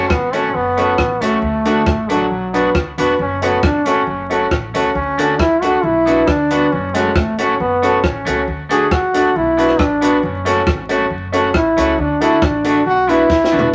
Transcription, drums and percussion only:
0.10 kick loud
0.10 cross-stick loud
0.33 closed hi-hat medium
0.77 closed hi-hat medium
0.98 kick loud
0.98 cross-stick loud
1.21 closed hi-hat loud
1.65 closed hi-hat loud
1.86 kick loud
1.86 cross-stick loud
2.10 closed hi-hat loud
2.54 closed hi-hat medium
2.75 kick loud
2.75 cross-stick loud
2.98 closed hi-hat loud
3.42 closed hi-hat loud
3.63 kick loud
3.63 cross-stick loud
3.86 closed hi-hat loud
4.31 closed hi-hat medium
4.51 kick loud
4.51 cross-stick loud
4.74 closed hi-hat loud
5.18 closed hi-hat loud
5.39 kick loud
5.39 cross-stick loud
5.62 closed hi-hat medium
6.07 closed hi-hat medium
6.27 kick loud
6.27 cross-stick loud
6.50 closed hi-hat loud
6.94 closed hi-hat loud
7.16 kick loud
7.16 cross-stick loud
7.38 closed hi-hat loud
7.83 closed hi-hat medium
8.04 kick loud
8.04 cross-stick loud
8.26 closed hi-hat loud
8.70 closed hi-hat medium
8.91 kick loud
8.91 cross-stick loud
9.14 closed hi-hat loud
9.58 closed hi-hat medium
9.69 cross-stick medium
9.79 kick loud
9.79 cross-stick loud
10.02 closed hi-hat loud
10.46 closed hi-hat loud
10.67 kick loud
10.67 cross-stick loud
10.89 closed hi-hat medium
11.33 closed hi-hat medium
11.54 kick loud
11.54 cross-stick loud
11.77 closed hi-hat loud
12.21 closed hi-hat loud
12.42 kick loud
12.42 cross-stick loud
12.64 closed hi-hat medium
13.09 closed hi-hat medium
13.30 kick loud
13.30 snare medium
13.44 snare medium
13.59 floor tom loud

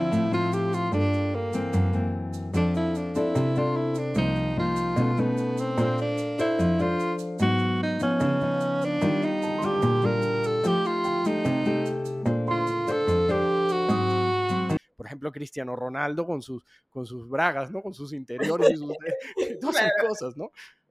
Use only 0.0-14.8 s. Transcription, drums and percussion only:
0.13 shaker medium
0.33 shaker soft
0.53 shaker soft
0.73 shaker medium
0.92 shaker medium
1.14 shaker soft
1.53 shaker medium
1.73 shaker medium
1.93 shaker soft
2.34 shaker medium
2.54 shaker medium
2.75 shaker soft
2.95 shaker soft
3.15 shaker medium
3.35 shaker medium
3.55 shaker soft
3.95 shaker medium
4.15 shaker medium
4.36 shaker soft
4.76 shaker medium
4.97 shaker medium
5.17 shaker soft
5.37 shaker soft
5.57 shaker medium
5.78 shaker medium
5.98 shaker soft
6.18 shaker soft
6.39 shaker medium
6.59 shaker medium
6.79 shaker soft
6.99 shaker soft
7.19 shaker medium
7.39 shaker medium
7.59 shaker soft
8.00 shaker medium
8.20 shaker medium
8.41 shaker soft
8.61 shaker soft
8.82 shaker medium
9.02 shaker medium
9.23 shaker soft
9.42 shaker medium
9.62 shaker medium
9.82 shaker medium
10.02 shaker soft
10.22 shaker soft
10.44 shaker medium
10.64 shaker medium
10.85 shaker soft
11.04 shaker medium
11.25 shaker medium
11.45 shaker medium
11.65 shaker soft
11.86 shaker soft
12.05 shaker medium
12.26 shaker medium
12.47 shaker soft
12.67 shaker soft
12.87 shaker medium
13.08 shaker medium
13.29 shaker soft
13.69 shaker medium
13.89 shaker medium
14.10 shaker soft
14.49 shaker medium
14.69 shaker medium

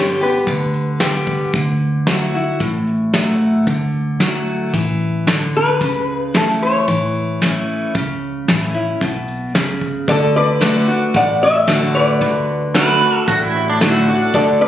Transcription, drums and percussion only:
0.21 closed hi-hat medium
0.47 kick medium
0.47 closed hi-hat medium
0.74 closed hi-hat medium
1.00 snare loud
1.00 closed hi-hat medium
1.27 kick medium
1.27 closed hi-hat medium
1.53 kick loud
1.53 closed hi-hat medium
2.07 snare loud
2.07 closed hi-hat medium
2.33 closed hi-hat medium
2.60 kick medium
2.60 closed hi-hat medium
2.87 closed hi-hat medium
3.13 snare loud
3.13 closed hi-hat medium
3.40 closed hi-hat medium
3.67 kick loud
3.67 closed hi-hat medium
4.20 snare loud
4.20 closed hi-hat medium
4.47 closed hi-hat medium
4.73 kick medium
4.73 closed hi-hat medium
5.00 closed hi-hat medium
5.27 snare loud
5.27 closed hi-hat medium
5.54 closed hi-hat medium
5.81 kick medium
5.81 closed hi-hat medium
6.35 snare loud
6.35 closed hi-hat medium
6.61 closed hi-hat medium
6.88 kick medium
6.88 closed hi-hat medium
7.15 closed hi-hat medium
7.42 snare loud
7.42 closed hi-hat medium
7.69 closed hi-hat medium
7.95 kick loud
7.95 closed hi-hat medium
8.48 snare loud
8.48 closed hi-hat medium
8.75 closed hi-hat medium
9.01 kick medium
9.01 closed hi-hat medium
9.28 closed hi-hat medium
9.55 snare loud
9.55 closed hi-hat medium
9.81 kick medium
9.81 closed hi-hat medium
10.08 kick loud
10.08 open hi-hat medium
10.61 snare loud
10.61 open hi-hat medium
11.15 kick loud
11.15 open hi-hat soft
11.68 snare loud
12.21 kick loud
12.21 open hi-hat medium
12.74 snare loud
12.74 open hi-hat medium
13.28 kick loud
13.28 open hi-hat medium
13.81 snare loud
13.81 open hi-hat medium
14.34 kick loud
14.34 open hi-hat medium

